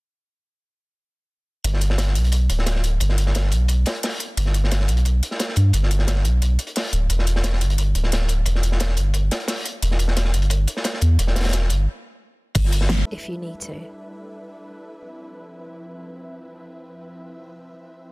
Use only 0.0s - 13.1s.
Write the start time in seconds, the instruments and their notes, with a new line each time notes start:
1.64 sub bass G1, closed hi-hat
1.74 snare
1.81 closed hi-hat
1.90 snare
1.98 snare, closed hi-hat
2.07 snare
2.15 sub bass B1, closed hi-hat
2.24 closed hi-hat
2.32 closed hi-hat
2.50 sub bass D1, closed hi-hat
2.59 snare
2.66 snare, closed hi-hat
2.76 snare
2.84 closed hi-hat
3.00 sub bass G1, closed hi-hat
3.09 snare
3.18 closed hi-hat
3.26 snare
3.35 snare, closed hi-hat
3.44 snare
3.52 sub bass B1, closed hi-hat
3.68 closed hi-hat
3.86 snare, closed hi-hat
3.95 closed hi-hat
4.03 snare, closed hi-hat, open hi-hat
4.20 closed hi-hat
4.37 sub bass G1, closed hi-hat
4.46 snare
4.54 closed hi-hat
4.64 snare
4.71 snare, closed hi-hat
4.80 snare
4.88 sub bass B1, closed hi-hat
4.97 closed hi-hat
5.05 closed hi-hat
5.23 closed hi-hat
5.31 snare
5.39 snare, closed hi-hat
5.49 snare
5.56 sub bass G2, closed hi-hat
5.73 sub bass G1, closed hi-hat
5.83 snare
5.91 closed hi-hat
5.99 snare
6.07 snare, closed hi-hat
6.16 snare
6.25 sub bass B1, closed hi-hat
6.42 closed hi-hat
6.59 closed hi-hat
6.67 closed hi-hat
6.76 snare, closed hi-hat, open hi-hat
6.93 sub bass D1, closed hi-hat
7.10 sub bass E1, closed hi-hat
7.19 snare
7.27 closed hi-hat
7.36 snare
7.44 snare, closed hi-hat
7.53 snare
7.61 sub bass G1, closed hi-hat
7.70 closed hi-hat
7.78 closed hi-hat
7.95 sub bass D1, closed hi-hat
8.03 snare
8.12 snare, closed hi-hat
8.22 snare
8.29 closed hi-hat
8.46 sub bass E1, closed hi-hat
8.55 snare
8.63 closed hi-hat
8.72 snare
8.80 snare, closed hi-hat
8.89 snare
8.97 sub bass G1, closed hi-hat
9.14 closed hi-hat
9.31 snare, closed hi-hat
9.40 closed hi-hat
9.48 snare, closed hi-hat, open hi-hat
9.65 closed hi-hat
9.82 sub bass E1, closed hi-hat
9.91 snare
9.99 closed hi-hat
10.08 snare
10.17 snare, closed hi-hat
10.25 snare
10.34 sub bass G1, closed hi-hat
10.42 closed hi-hat
10.50 closed hi-hat
10.68 closed hi-hat
10.77 snare
10.84 snare, closed hi-hat
10.93 snare
11.01 sub bass E2, closed hi-hat
11.19 sub bass E1, closed hi-hat
11.27 snare
11.36 snare, closed hi-hat
11.41 snare, closed hi-hat
11.44 snare, closed hi-hat
11.49 snare, closed hi-hat
11.53 snare, closed hi-hat
11.62 snare
11.70 sub bass G1, closed hi-hat
12.55 sub bass G1, kick, closed hi-hat, crash
12.65 snare
12.72 closed hi-hat
12.81 snare
12.89 snare, closed hi-hat
12.98 snare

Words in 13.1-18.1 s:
if you need to.